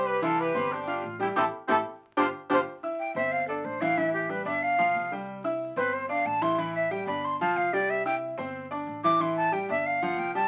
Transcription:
X:1
M:4/4
L:1/8
Q:1/4=184
K:C
V:1 name="Flute"
z8 | z8 | z2 g e f A c f | e G B e f3 z |
z3 B c f a c' | b e g b c' a f d | e g z4 z d' | c' a g e f ^f g a |]
V:2 name="Grand piano"
[G,Gg] [E,Ee]2 [Ccc']2 [Fff']2 [G,Gg] | [EGA] z [EGA] z2 [FGc] z [FGc] | z [Eee']2 [Ccc']2 [Ddd']2 [E,Ee] | [E,Ee]2 [G,Gg] [Ddd']2 [F,Ff]2 [G,Gg]- |
[G,Gg] [Eee']2 [Ccc']2 [Ddd']2 [E,Ee] | [E,Ee]2 [G,Gg] [Ddd']2 [F,Ff]2 [G,Gg]- | [G,Gg] [Eee']2 [Ccc']2 [Ddd']2 [E,Ee] | [E,Ee]2 [G,Gg] [Ddd']2 [F,Ff]2 [G,Gg] |]
V:3 name="Horn section"
[GB] [FA] [GB]2 [DG]2 z [EG] | [EGA] z [EGA] z2 [FGc] z [FGc] | z8 | z8 |
z8 | z8 | z8 | z8 |]
V:4 name="Baritone saxophone"
z8 | C z C z2 D z D | z8 | z8 |
z8 | z8 | z8 | z8 |]
V:5 name="Upright bass" clef=bass
C,,3 G,,,3 A,,,2 | A,,, z A,,, z2 G,,, z G,,, | z3 G,,,3 A,,,2- | A,,,3 G,,,2 B,,, C,,2- |
C,,3 G,,,3 A,,,2- | A,,,3 G,,,2 B,,, C,,2- | C,,3 G,,,3 A,,,2- | A,,,3 G,,,3 C,,2 |]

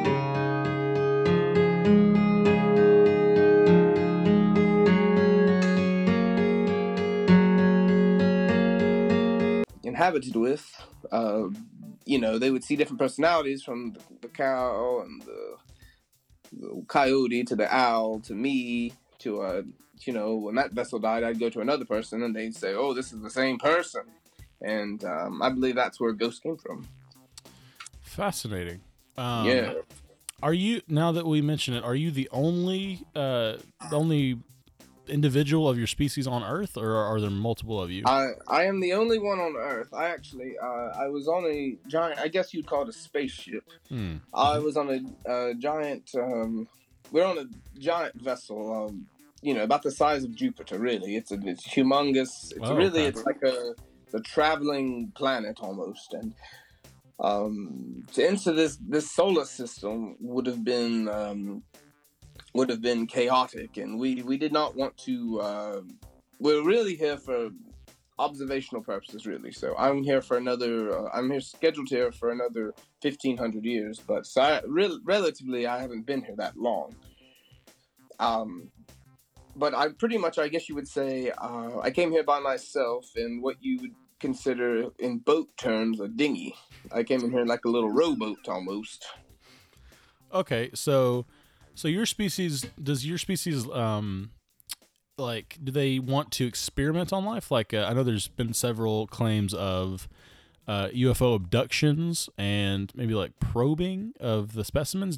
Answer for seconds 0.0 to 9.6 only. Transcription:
X:1
M:4/4
L:1/16
Q:1/4=100
K:Dblyd
V:1 name="Steel-string acoustic guitar"
[D,A]2 E2 A2 E2 F,2 A2 A,2 A2 | [D,A]2 E2 A2 E2 F,2 A2 A,2 A2 | [_G,A]2 D2 _G A D2 B,2 A2 B,2 A2 | [_G,A]2 D2 A2 D2 B,2 A2 B,2 A2 |]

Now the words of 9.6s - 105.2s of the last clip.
inhabited with, uh, you know, they would see different personalities from the, the cow and the, the coyote to the owl to me to a you know, when that vessel died, I'd go to another person and they'd say, "Oh, this is the same person," and um, I believe that's where ghosts came from. Fascinating. Um, yeah. Are you now that we mention it? Are you the only uh, the only individual of your species on Earth, or are there multiple of you? I I am the only one on Earth. I actually uh, I was on a giant. I guess you'd call it a spaceship. Hmm. I was on a, a giant. Um, we're on a giant vessel. Um, you know, about the size of Jupiter. Really, it's a, it's humongous. It's Oh, really okay. it's like a a traveling planet almost. And um, to enter this this solar system would have been um, would have been chaotic, and we we did not want to. Uh, we're really here for observational purposes, really. So I'm here for another. Uh, I'm here scheduled here for another fifteen hundred years, but so I, rel relatively, I haven't been here that long. Um, but I pretty much, I guess you would say, uh, I came here by myself in what you would consider, in boat terms, a dinghy. I came in here like a little rowboat almost. Okay, so so your species does your species um like do they want to experiment on life? Like uh, I know there's been several claims of uh, UFO abductions and maybe like probing of the specimens.